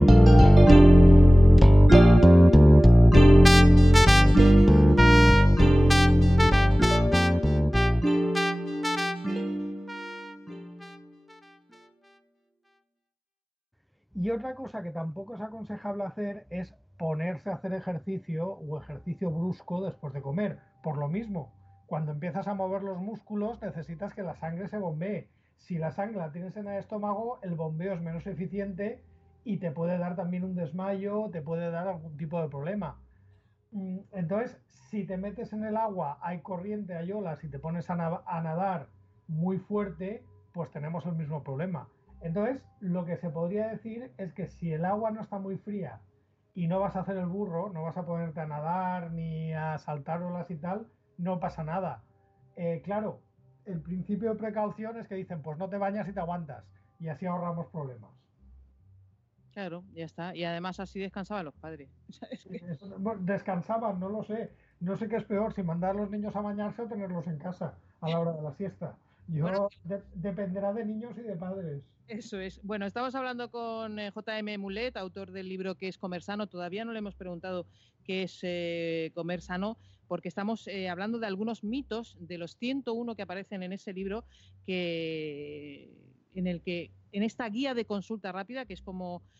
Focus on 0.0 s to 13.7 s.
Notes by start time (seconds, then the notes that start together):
Already playing: G3 D4 F4 A#4
0.08 A#1 A4 F5
0.26 A#4 G5
0.39 G1 A4 F5
0.57 F4 D5
0.67 F1 F3 D4 G4
0.72 A4
1.61 G1
1.89 A#1 A#3 F4 G4
1.94 D5
2.23 F2
2.53 D2
2.84 A#1
3.12 F1 F3 D4 G4
3.17 A4
3.46 G4
3.94 A4
4.06 G1 G4
4.34 G1 G3 D4 F4
4.39 A#4
4.68 D2
4.98 A#1 A#4
5.29 G1
5.57 F1 F3 D4 G4
5.62 A4
5.91 G4
6.39 A4
6.51 G1 G4
6.79 A#1 A#3 F4 G4 A4
6.84 C#5
6.91 D5
7.12 F2 G4
7.43 D2
7.74 A#1 G4
8.02 F3 D4 G4
8.07 A4
8.36 G4
8.84 A4
8.97 G4
9.24 G3 D4 F4
9.29 A4
9.36 A#4
9.89 A#4
10.47 F3 D4 G4
10.52 A4
10.81 G4
11.29 A4
11.42 G4
11.69 A#3 F4 G4 A4
11.74 D5
12.03 G4
12.64 G4